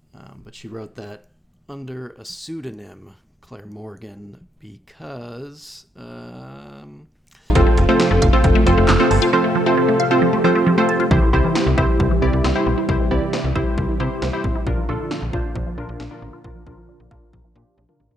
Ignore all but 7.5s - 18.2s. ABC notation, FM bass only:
X:1
M:4/4
L:1/16
Q:1/4=135
K:Cmix
V:1 name="FM bass" clef=bass
F,,, z F,,, z2 F,,, F,,, z F,,, z F,,, F,,, F,,, z G,,, z | z16 | C,, z C,, z2 C,, C,, z C,, z C,, C,, C,, z B,,, z | C,, z C,, z2 C,, C,, z C,, z C, z C,, z A,,, z |
B,,, z B,,, z2 B,,, B,,, z B,,, z B,,, B,,, B,,, z A,,, z | B,,, z B,,, z2 B,,, B,,, z B,,, z B,, z B,,, z A,,, z |]